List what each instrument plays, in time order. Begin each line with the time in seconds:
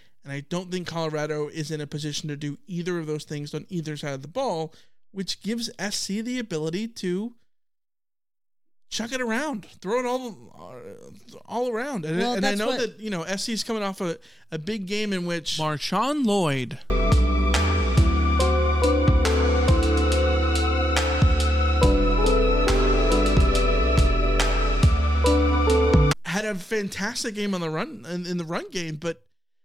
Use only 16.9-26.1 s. Already playing: 808-style bass E1, string section G3 E5 D6, fm electric piano G3 B3 C4 D4 F#4 G4 A4 B4
17.12 808-style bass B1, kick, closed hi-hat
17.55 808-style bass E2, clap, closed hi-hat
17.79 808-style bass B1
17.97 808-style bass D2, fm electric piano F#3 C4 E4, string section C4 F#5, kick, closed hi-hat
18.39 fm electric piano F#4 C5, closed hi-hat
18.82 fm electric piano D4 B4, closed hi-hat
19.08 808-style bass D2, kick
19.25 fm electric piano C4 A4, clap, closed hi-hat
19.68 808-style bass D2, fm electric piano E4 C5, string section E6, kick, closed hi-hat
19.83 closed hi-hat
19.97 closed hi-hat
20.12 closed hi-hat
20.55 closed hi-hat
20.97 clap, closed hi-hat
21.22 808-style bass D2, kick
21.40 closed hi-hat
21.81 808-style bass E1, fm electric piano G3 D4 F#4 B4, string section D5 E5, kick, closed hi-hat
22.18 fm electric piano G#4
22.24 fm electric piano C4 A4, closed hi-hat
22.67 808-style bass E1, fm electric piano B3 G4, clap, closed hi-hat
23.10 808-style bass G1, fm electric piano G3 D4 F#4 B4, closed hi-hat
23.26 closed hi-hat
23.37 808-style bass E1, kick, closed hi-hat
23.55 closed hi-hat
23.79 808-style bass B1
23.98 808-style bass E1, kick, closed hi-hat
24.40 clap, closed hi-hat
24.83 808-style bass D2, string section C4 F#5 D6, kick, closed hi-hat
25.24 fm electric piano D4 B4, closed hi-hat
25.67 fm electric piano C4 A4, closed hi-hat
25.93 808-style bass D3, kick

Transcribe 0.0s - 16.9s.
And I don't think Colorado is in a position to do either of those things on either side of the ball, which gives SC the ability to chuck it around, throw it all all around. And, Well, and I know what- that you know SC is coming off a, a big game in which Marshawn Lloyd.